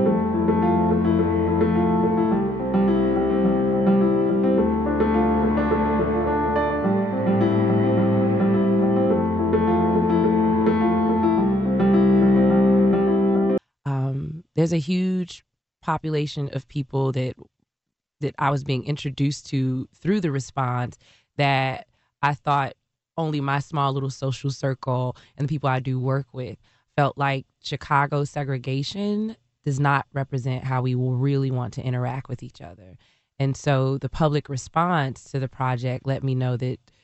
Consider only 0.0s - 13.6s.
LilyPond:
<<
  \new Staff \with { instrumentName = "Grand piano" } { \time 4/4 \key f \lydian \tempo 4 = 106 a16 r16 e'16 a16 f'16 r16 a16 e'16 a16 r16 e'16 a16 f'16 r16 a16 e'16 | g16 r16 c'16 g16 e'16 r16 g16 c'16 g16 r16 c'16 g16 e'16 r16 g16 c'16 | a16 r16 d'16 a16 f'16 r16 a16 d'16 a16 r16 a16 f'16 d'16 r16 d''16 d'16 | g16 r16 c'16 g16 e'16 r16 g16 c'16 g16 r16 c'16 g16 e'16 r16 g16 c'16 |
a16 r16 e'16 a16 f'16 r16 a16 e'16 a16 r16 e'16 a16 f'16 r16 a16 e'16 | g16 r16 c'16 g16 e'16 r16 g16 c'16 g16 r16 c'16 g16 e'16 r16 g16 c'16 | }
  \new Staff \with { instrumentName = "Cello section" } { \clef bass \time 4/4 \key f \lydian f,1 | c,1 | d,1 | a,1 |
f,1 | c,1 | }
>>